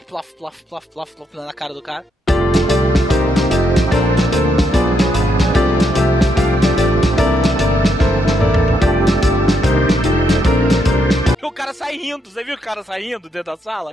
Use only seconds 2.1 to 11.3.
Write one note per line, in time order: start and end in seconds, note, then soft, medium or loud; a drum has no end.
2.27 2.63 F1 medium
2.27 3.10 D3 medium
2.27 3.50 G3 soft
2.27 3.10 A3 medium
2.27 4.71 C4 medium
2.27 2.58 F4 loud
2.27 3.10 F4 medium
2.27 2.58 G4 medium
2.27 2.59 A4 medium
2.27 2.59 D5 medium
2.27 kick loud
2.27 closed hi-hat medium
2.54 snare medium
2.54 closed hi-hat medium
2.69 3.04 C2 medium
2.69 2.99 F4 medium
2.69 2.99 G4 medium
2.69 3.00 A4 medium
2.69 3.00 D5 medium
2.69 closed hi-hat medium
2.95 kick medium
2.95 snare loud
2.95 closed hi-hat medium
3.09 3.45 C2 loud
3.09 3.48 C3 medium
3.09 3.51 D#3 medium
3.09 3.51 A#3 medium
3.09 3.26 D#4 medium
3.09 3.27 G4 medium
3.09 3.91 G4 medium
3.09 3.27 A#4 medium
3.09 3.27 C5 medium
3.09 kick loud
3.09 closed hi-hat medium
3.35 3.45 D#4 medium
3.35 3.45 G4 medium
3.35 3.46 A#4 medium
3.35 3.46 C5 medium
3.35 snare loud
3.35 closed hi-hat medium
3.50 3.73 F1 medium
3.50 5.53 F3 medium
3.50 3.91 A3 medium
3.50 3.91 D#4 medium
3.50 3.81 F4 medium
3.50 3.81 G4 medium
3.50 3.81 A4 medium
3.50 3.81 D#5 medium
3.50 closed hi-hat medium
3.76 3.89 A1 medium
3.76 kick medium
3.76 snare medium
3.76 closed hi-hat medium
3.91 4.26 A#1 medium
3.91 4.55 A#2 medium
3.91 4.72 A#3 medium
3.91 4.22 D4 medium
3.91 8.77 D4 medium
3.91 4.22 A4 medium
3.91 4.73 A4 medium
3.91 4.22 A#4 medium
3.91 4.23 C5 loud
3.91 kick loud
3.91 closed hi-hat medium
4.17 snare medium
4.17 closed hi-hat medium
4.31 4.67 D2 medium
4.31 4.62 D4 medium
4.31 4.62 A4 medium
4.31 4.63 A#4 medium
4.31 4.63 C5 medium
4.31 closed hi-hat medium
4.58 kick medium
4.58 snare loud
4.58 closed hi-hat medium
4.73 5.08 B1 loud
4.73 5.36 B2 medium
4.73 5.54 G#3 medium
4.73 5.54 B3 medium
4.73 4.90 F4 medium
4.73 4.90 G#4 medium
4.73 5.54 G#4 medium
4.73 4.90 B4 medium
4.73 4.90 D5 medium
4.73 kick loud
4.73 closed hi-hat medium
4.99 5.09 F4 medium
4.99 5.09 G#4 medium
4.99 5.09 B4 medium
4.99 5.09 C#5 medium
4.99 snare loud
4.99 closed hi-hat medium
5.14 5.36 G#1 medium
5.14 5.39 F5 soft
5.14 5.39 B5 medium
5.14 closed hi-hat medium
5.39 5.52 A#1 medium
5.39 5.54 D5 medium
5.39 5.79 G#5 medium
5.39 kick medium
5.39 snare medium
5.39 closed hi-hat medium
5.54 5.90 C2 medium
5.54 6.18 C3 medium
5.54 7.17 F3 medium
5.54 7.17 A3 medium
5.54 8.78 C4 medium
5.54 5.85 F4 loud
5.54 5.85 G4 medium
5.54 7.17 G4 medium
5.54 5.85 A4 medium
5.54 5.86 D5 loud
5.54 kick loud
5.54 closed hi-hat medium
5.80 snare medium
5.80 closed hi-hat medium
5.95 6.31 C2 medium
5.95 6.26 F4 medium
5.95 6.26 G4 medium
5.95 6.26 A4 medium
5.95 6.27 E5 medium
5.95 closed hi-hat loud
6.21 kick medium
6.21 snare loud
6.21 closed hi-hat medium
6.36 6.72 C2 medium
6.36 6.53 F4 medium
6.36 6.53 G4 medium
6.36 6.53 A4 medium
6.36 6.54 F5 medium
6.36 kick loud
6.36 closed hi-hat medium
6.62 6.72 F4 medium
6.62 6.72 G4 medium
6.62 6.73 A4 medium
6.62 6.73 D5 medium
6.62 snare loud
6.62 closed hi-hat medium
6.76 6.99 A1 medium
6.76 7.07 F4 medium
6.76 7.08 G4 medium
6.76 7.08 A4 medium
6.76 7.08 D5 medium
6.76 closed hi-hat medium
7.03 kick medium
7.03 snare medium
7.03 closed hi-hat medium
7.17 7.53 C2 loud
7.17 7.81 C3 medium
7.17 8.80 E3 medium
7.17 8.80 A#3 medium
7.17 7.48 E4 loud
7.17 7.48 A4 medium
7.17 8.80 A4 medium
7.17 7.49 A#4 medium
7.17 7.49 D5 loud
7.17 kick loud
7.17 closed hi-hat medium
7.44 snare loud
7.44 closed hi-hat medium
7.58 7.94 G1 medium
7.58 7.89 E4 medium
7.58 7.89 A4 medium
7.58 7.89 A#4 medium
7.58 7.90 D5 medium
7.58 closed hi-hat medium
7.85 snare loud
7.85 closed hi-hat medium
7.99 8.40 G1 medium
7.99 8.16 E4 medium
7.99 8.16 A4 medium
7.99 8.17 A#4 medium
7.99 8.17 C5 medium
7.99 kick loud
7.99 snare medium
8.25 8.35 E4 medium
8.25 8.35 A4 medium
8.25 8.35 A#4 medium
8.25 8.36 C5 medium
8.25 snare medium
8.39 8.75 A1 medium
8.39 8.70 E4 medium
8.39 8.70 A4 medium
8.39 8.71 A#4 medium
8.39 8.71 D5 medium
8.39 mid tom medium
8.54 floor tom medium
8.68 floor tom medium
8.81 9.16 F1 medium
8.81 9.45 G3 soft
8.81 9.45 A3 soft
8.81 9.08 C4 medium
8.81 9.08 D4 medium
8.81 9.12 F4 medium
8.81 9.12 G4 medium
8.81 9.09 G4 medium
8.81 9.12 A4 medium
8.81 9.12 D5 medium
8.81 kick medium
8.81 closed hi-hat medium
9.07 9.60 C4 medium
9.07 9.60 D4 medium
9.07 9.65 A4 medium
9.07 snare loud
9.07 closed hi-hat medium
9.21 9.57 G1 medium
9.21 9.52 F4 medium
9.21 9.52 G4 medium
9.21 9.53 A4 medium
9.21 9.53 D5 medium
9.21 kick medium
9.21 closed hi-hat loud
9.48 snare loud
9.48 closed hi-hat medium
9.62 9.85 C2 medium
9.62 10.01 C3 medium
9.62 10.02 D#3 medium
9.62 10.02 A#3 soft
9.62 10.03 D4 medium
9.62 9.93 D#4 medium
9.62 9.97 D#4 medium
9.62 9.93 G4 medium
9.62 10.02 G4 medium
9.62 9.94 A#4 medium
9.62 9.94 C5 medium
9.62 9.90 C5 medium
9.62 kick loud
9.62 closed hi-hat medium
9.89 10.02 A#1 medium
9.89 9.97 B4 medium
9.89 snare loud
9.89 closed hi-hat medium
9.97 10.04 D#4 medium
9.97 10.42 A4 medium
9.97 10.39 C5 medium
10.03 10.38 F1 medium
10.03 10.43 G3 soft
10.03 10.43 A3 soft
10.03 10.34 D#4 medium
10.03 10.44 D#4 medium
10.03 10.34 F4 medium
10.03 10.35 G4 medium
10.03 10.35 A4 medium
10.03 closed hi-hat medium
10.29 snare medium
10.29 closed hi-hat medium
10.39 10.46 G4 medium
10.44 10.79 A#1 medium
10.44 11.08 A#2 medium
10.44 10.75 A3 medium
10.44 10.75 C4 medium
10.44 10.75 C4 soft
10.44 10.75 D4 medium
10.44 10.76 D4 medium
10.44 11.23 F4 medium
10.44 10.75 A4 medium
10.44 10.80 A#4 medium
10.44 10.76 A#4 loud
10.44 kick medium
10.44 closed hi-hat medium
10.70 snare medium
10.70 closed hi-hat medium
10.80 10.86 A4 medium
10.85 11.20 C2 medium
10.85 11.16 C4 medium
10.85 11.16 D4 medium
10.85 11.26 D4 soft
10.85 11.35 G4 medium
10.85 11.16 A4 medium
10.85 11.16 A#4 medium
10.85 11.35 C5 soft
10.85 kick medium
10.85 closed hi-hat medium
11.10 snare loud
11.10 closed hi-hat medium
11.25 11.35 B1 medium
11.25 11.35 B2 medium
11.25 11.35 F3 soft
11.25 11.35 G#3 soft
11.25 11.35 D4 medium
11.25 11.35 F4 medium
11.25 11.35 G#4 medium
11.25 11.35 B4 medium
11.25 kick loud
11.25 closed hi-hat medium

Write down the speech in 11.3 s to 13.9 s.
E o cara sai rindo. Você viu o cara saindo dentro da sala?